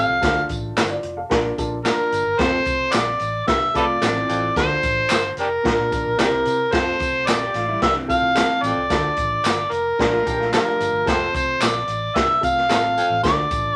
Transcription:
Already playing: F2 F5
0.09 C2
0.21 D2 A3 D4 F4 A4, kick, snare, closed hi-hat, tambourine
0.49 A1, kick, closed hi-hat, tambourine
0.76 G1 E4 C5, snare, clap, closed hi-hat, tambourine
0.90 F4 D5
1.03 F1, closed hi-hat
1.17 A4 F5
1.30 A#1 A#3 D4 F4 A#4, kick, snare, closed hi-hat
1.57 A#1 A#3 D4 F4 A4, kick, closed hi-hat, tambourine
1.84 A#3 D4 F4 A#4, snare, clap, closed hi-hat, tambourine
2.12 G1, closed hi-hat, tambourine
2.26 G1
2.38 F1 F2 A3 C4 F4 A4 C5, kick, snare, closed hi-hat, tambourine
2.65 C2, kick, closed hi-hat, tambourine
2.92 A#1 D5, snare, clap, closed hi-hat, tambourine
3.19 A1, closed hi-hat, tambourine
3.47 C2 G2 E5, kick, snare, closed hi-hat, tambourine
3.74 C2 A3 C4 F4 A4 B4 D5, kick, closed hi-hat, tambourine
4.01 A1 F3 A3 C4 D4 F4 A4, snare, clap, closed hi-hat, tambourine
4.15 E3 C4
4.29 A1 F2, closed hi-hat, tambourine
4.56 D2 A3 D4 F4 A4 C5, kick, snare, closed hi-hat, tambourine
4.83 A1, kick, closed hi-hat, tambourine
5.10 G1, snare, clap, closed hi-hat, tambourine
5.37 F1 D4 G4 A#4, closed hi-hat, tambourine
5.63 A#1 A#3 D4 F4 A#4, kick, snare, closed hi-hat
5.78 A#2
5.91 A#1 A#3 D4 F4 A#4, kick, closed hi-hat, tambourine
6.06 A#1
6.17 C2 C4 D4 E4 G4 A#4 C5, snare, clap, closed hi-hat, tambourine
6.32 C2
6.45 C3, closed hi-hat, tambourine
6.72 F1 F2 A3 C4 F4 A4 C5, kick, snare, crash, tambourine
6.99 C2, kick, closed hi-hat, tambourine
7.27 A#1 C4 A4 D5, snare, clap, closed hi-hat, tambourine
7.42 G4
7.54 A1 A3 F4, closed hi-hat
7.69 G3 E4
7.82 C2 G2 F3 D4 E5, kick, snare, closed hi-hat
7.96 E3 C4
8.08 A3 C4 F4 A4 F5, kick, closed hi-hat, tambourine
8.22 C2
8.35 A3 C4 A4 F5, snare, clap, closed hi-hat, tambourine
8.63 A1 F2 D5, closed hi-hat, tambourine
8.76 C2
8.90 D2 A3 D4 F4 A4, kick, snare, closed hi-hat, tambourine
9.16 A1, kick, closed hi-hat, tambourine
9.44 G1, snare, clap, closed hi-hat, tambourine
9.71 F1 A#4, closed hi-hat, tambourine
9.98 A#1 F3 A#3 D4 F4 A#4, kick, snare, closed hi-hat
10.13 A3 F4
10.25 A#1 A#3 D4 F4 G4 A4, kick, closed hi-hat, tambourine
10.40 A3 F4, snare
10.52 F3 D4 F4 G4 A#4, snare, clap, closed hi-hat, tambourine
10.80 G1, closed hi-hat, tambourine
10.93 G1
11.06 F1 F2 A3 C4 F4 A4 C5, kick, snare, closed hi-hat, tambourine
11.34 C2 C5, kick, closed hi-hat, tambourine
11.61 A#1 D5, snare, clap, closed hi-hat, tambourine
11.88 A1, closed hi-hat, tambourine
12.16 C2 G2 E5, kick, snare, closed hi-hat, tambourine
12.41 C2 A3 C4 F4 A4 F5, kick, closed hi-hat, tambourine
12.58 snare
12.69 A1 A3 C4 F4 A4, snare, clap, closed hi-hat, tambourine
12.97 F2, closed hi-hat, tambourine
13.10 A1
13.23 D2 A3 D4 F4 A4 D5, kick, snare, closed hi-hat, tambourine
13.51 A1, kick, closed hi-hat, tambourine

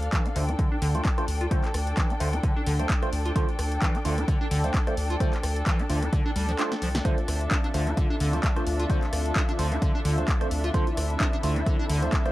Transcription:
Already playing: D4 A4 F5
0.03 closed hi-hat
0.13 E3, kick, clap, closed hi-hat
0.26 D4, closed hi-hat
0.36 D2 D3 A3 D4 F4 C5, open hi-hat
0.40 G5
0.49 F4, cross-stick, closed hi-hat
0.59 D3, kick, closed hi-hat
0.72 D4
0.82 D2 D3, open hi-hat
0.95 G3 A3 D4 F4 C5, closed hi-hat
1.05 kick, clap, closed hi-hat
1.18 A3 D4 F4 C5, cross-stick, closed hi-hat
1.28 D2, open hi-hat
1.41 F4, closed hi-hat
1.51 D3 A3 D4 F4 C5, kick, closed hi-hat
1.64 clap, closed hi-hat
1.74 D2, cross-stick, open hi-hat
1.87 closed hi-hat
1.97 E3, kick, clap, closed hi-hat
2.10 D4, closed hi-hat
2.20 D2 D3 A3 D4 F4 C5, open hi-hat
2.33 F4, cross-stick, closed hi-hat
2.43 D3, kick, closed hi-hat
2.56 D4
2.66 D2 D3, open hi-hat
2.79 G3 A3 D4 F4 C5, closed hi-hat
2.90 kick, clap, closed hi-hat
3.02 A3 D4 F4 C5, cross-stick, closed hi-hat
3.13 D2, open hi-hat
3.26 F4, closed hi-hat
3.36 D3 A3 D4 F4 C5, kick, closed hi-hat
3.49 closed hi-hat
3.59 D2, cross-stick, open hi-hat
3.72 closed hi-hat
3.82 E3, kick, clap, closed hi-hat
3.95 D4, closed hi-hat
4.05 D2 D3 A3 D4 F4 C5, open hi-hat
4.18 F4, cross-stick, closed hi-hat
4.28 D3, kick, closed hi-hat
4.41 D4
4.51 D2 D3, open hi-hat
4.64 G3 A3 D4 F4 C5, closed hi-hat
4.74 kick, clap, closed hi-hat
4.87 A3 D4 F4 C5, cross-stick, closed hi-hat
4.97 D2, open hi-hat
5.10 F4, closed hi-hat
5.20 D3 A3 D4 F4 C5, kick, closed hi-hat
5.33 clap, closed hi-hat
5.43 D2, cross-stick, open hi-hat
5.56 closed hi-hat
5.66 E3, kick, clap, closed hi-hat
5.79 D4, closed hi-hat
5.89 D2 D3 A3 D4 F4 C5, open hi-hat
6.02 F4, cross-stick, closed hi-hat
6.13 D3, kick, closed hi-hat
6.25 D4
6.36 D2 G3, open hi-hat
6.49 F3, closed hi-hat
6.59 A3 D4 F4 C5, clap, closed hi-hat
6.72 snare, closed hi-hat
6.82 C2 F3, open hi-hat
6.95 D3, snare, closed hi-hat
7.03 D3 A3 C4 D4 F4 C5 E5, kick, closed hi-hat
7.18 closed hi-hat
7.28 D2, cross-stick, open hi-hat
7.41 closed hi-hat
7.51 D4, kick, clap, closed hi-hat
7.64 D4, closed hi-hat
7.74 D2 D3 A3 D4 F4 C5, open hi-hat
7.87 F4, cross-stick, closed hi-hat
7.97 D3, kick, closed hi-hat
8.10 D4
8.20 D2 D3, open hi-hat
8.33 G3 A3 D4 F4 C5, closed hi-hat
8.43 kick, clap, closed hi-hat
8.56 A3 D4 F4 C5, cross-stick, closed hi-hat
8.67 D2, open hi-hat
8.79 F4, closed hi-hat
8.90 D3 A3 D4 F4 C5, kick, closed hi-hat
9.03 clap, closed hi-hat
9.13 D2, cross-stick, open hi-hat
9.26 closed hi-hat
9.36 D4, kick, clap, closed hi-hat
9.49 D4, closed hi-hat
9.59 D2 D3 A3 D4 F4 C5, open hi-hat
9.72 F4, cross-stick, closed hi-hat
9.82 D3, kick, closed hi-hat
9.95 D4
10.05 D2 D3, open hi-hat
10.18 G3 A3 D4 F4 C5, closed hi-hat
10.28 kick, clap, closed hi-hat
10.41 A3 D4 F4 C5, cross-stick, closed hi-hat
10.51 D2, open hi-hat
10.64 F4, closed hi-hat
10.74 D3 A3 D4 E4 F4 C5, kick, closed hi-hat
10.87 closed hi-hat
10.97 D2, cross-stick, open hi-hat
11.10 closed hi-hat
11.20 D4, kick, clap, closed hi-hat
11.33 D4, closed hi-hat
11.43 D2 D3 A3 D4 F4 C5, open hi-hat
11.56 F4, cross-stick, closed hi-hat
11.66 D3, kick, closed hi-hat
11.79 D4
11.90 D2 D3, open hi-hat
12.02 G3 A3 D4 F4 C5, closed hi-hat
12.13 kick, clap, closed hi-hat
12.26 A3 D4 F4 C5, cross-stick, closed hi-hat

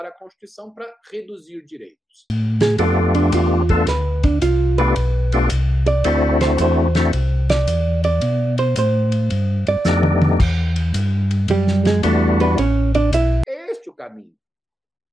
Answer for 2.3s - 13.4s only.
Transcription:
Already playing: A2
2.60 G#4, snare, ride
2.78 F2 A3 B3 D4 F4 G4 A4, ride
3.15 D4, ride
3.32 E2 F4, hi-hat pedal, ride
3.69 A3 B3 D4 F4 A4, kick, ride
3.87 D2 B4, snare, ride
4.23 D4, kick, ride
4.41 C2 F4, hi-hat pedal, ride
4.78 A3 B3 D4 F4 G4 B4, ride
4.96 B1, ride
5.32 A3 B3 D4 F4 G4, ride
5.50 C2, hi-hat pedal, ride
5.86 D5, ride
6.04 D2 A3 C4 D4 E4 F#4, ride
6.41 C5, snare, ride
6.58 E2 C5, hi-hat pedal, ride
6.95 A3 C4 D4 E4 F#4, snare, ride
7.13 C2, ride
7.49 D5, snare, ride
7.67 E2, hi-hat pedal, ride
8.04 D5, ride
8.21 B2, ride
8.58 C5, ride
8.76 A2 C5, hi-hat pedal, ride
9.12 ride
9.30 G2, ride
9.67 G2 D5, ride
9.85 F2 A3 B3 D4 D#4 G4, snare, hi-hat pedal
10.03 high tom
10.22 high tom
10.40 E2, kick, crash
10.76 ride
10.94 G2, hi-hat pedal, ride
11.31 ride
11.48 F#2 G3 G4, ride
11.67 snare
11.85 G#3 G#4, snare, ride
12.03 E2 G3 A3 B3 D4 E4 F#4 A4, hi-hat pedal, ride
12.40 B3 B4, ride
12.58 A1 C#4 C#5, ride
12.95 D4 D5, ride
13.12 B1 E4 E5, hi-hat pedal, ride

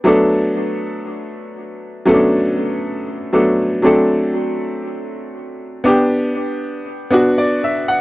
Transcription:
0.04 F#3 A3 B3 D4 A4
2.05 F#3 A3 B3 C#4 A4
2.14 D4
3.33 F#3 A3 B3 D4 A4
3.82 F#3 A3 C4 D4 A4
5.84 B3 D4 G4
7.11 B3 D4 F#4
7.38 D5
7.64 E5
7.88 F#5

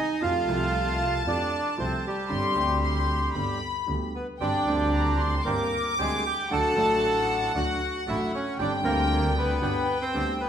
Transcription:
Already playing: D#4 D#5 G#5
0.20 F2 F3 A3 C4 F4 G4 F5 A5
0.47 C2 C3 F3 A3 C4 G4
1.26 F2 F3 A3 C4 D4 G4 D5
1.77 C2 C3 F3 A3 C4 G4 C5
2.07 G3 G4
2.29 G1 G2 D3 G3 C4 G4 C6
2.54 D2 D3 G3 C4 G4
2.81 C6
3.33 G1 G2 D3 G3 B3 G4 B5
3.87 D2 D3 G3 B3 G4
4.15 B3 B4
4.39 G1 G2 D3 G3 C4 D4 G4 D5 G5
4.66 D2 D3 G3 C4 D4 G4
4.93 A#5
5.19 C6
5.37 C5
5.45 G1 G2 D3 G3 A#3 C4 D4 G4 A#4 D6
5.98 D2 D3 G3 G#3 C4 D4 G4 G#4
6.26 G4 G5
6.50 D2 D3 F#3 A3 D4 F#4 A4 F#5 A5
6.75 A1 A2 D3 F#3 A3 D4 F#4
7.54 D2 D3 F#3 A3 D4 F#4 F#5
8.06 A1 A2 D3 F#3 A3 D4 E4 F#4 E5
8.34 C#4 C#5
8.58 G1 G2 D3 G3 C4 D4 G4 D5 G5
8.82 D2 D3 G3 A#3 C4 D4 G4 A#4
9.38 B3 B4
9.61 G1 G2 D3 G3 B3 D4 G4 G5
10.01 C4 C5
10.14 D2 D3 G3 B3 D4 G4
10.40 B3 B4

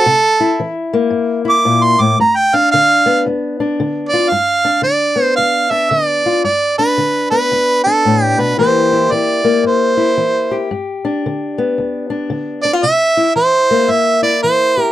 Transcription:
Already playing: A4
0.06 C3
0.40 E4
0.60 E3
0.93 A#3
1.10 G2
1.45 E4
1.50 D6
1.65 A#2
1.84 C6
2.00 A2 D6
2.20 G2 A#5
2.36 G5
2.54 D4 F5
2.72 D3 F5
3.06 B3
3.26 D2
3.60 D4
3.80 D3
4.09 D5
4.14 F4
4.29 G2 F5
4.65 D4
4.82 D3 D5
5.16 B3
5.36 D2 F5
5.71 D4 E5
5.91 D3 D5
6.26 F4
6.44 G2 D5
6.78 D4 B4
6.98 D3
7.31 B3 B4
7.52 D2
7.84 D4 A4
8.05 A2
8.24 G4
8.38 B2 B4
8.58 C3 E3 A#3 E4 G4 C5
8.92 E4
9.12 E3 D5
9.44 A#3
9.63 G2 C5
9.97 E4
10.17 E3
10.51 G4
10.71 G2
11.05 D4
11.26 D3
11.58 B3
11.78 D2
12.10 D4
12.30 D3
12.62 D4 D5
12.73 F4
12.83 C3 E5
13.17 E4
13.36 E3 C5
13.71 A#3
13.88 G2 E5
14.22 E4 D5
14.43 E3 C5
14.77 G4

